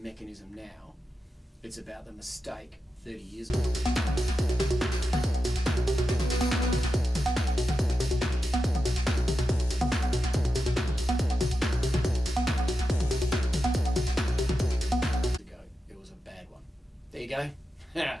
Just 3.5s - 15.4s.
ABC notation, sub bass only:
X:1
M:4/4
L:1/16
Q:1/4=141
K:Clyd
V:1 name="Sub bass" clef=bass
z2 B,,, B,,, z2 B,,, B,,, z2 B,,, B,,, z2 B,,, B,,, | z2 B,,, B,,, z2 B,,, B,,, z2 B,,, B,,, z2 B,,, B,,, | z2 B,,, B,,, z2 B,,, B,,, z2 B,,, B,,, z2 B,,, B,,, | z2 B,,, B,,, z2 B,,, B,,, z2 B,,, B,,, z2 B,,, B,,, |
z2 B,,, B,,, z2 B,,, B,,, z2 B,,, B,,, z2 B,,, B,,, | z2 B,,, B,,, z2 B,,, B,,, z2 B,,, B,,, z2 B,,, B,,, | z2 B,,, B,,, z2 B,,, B,,, z2 B,,, B,,, z2 B,,, B,,, |]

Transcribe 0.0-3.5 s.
mechanism now. It's about the mistake 30 years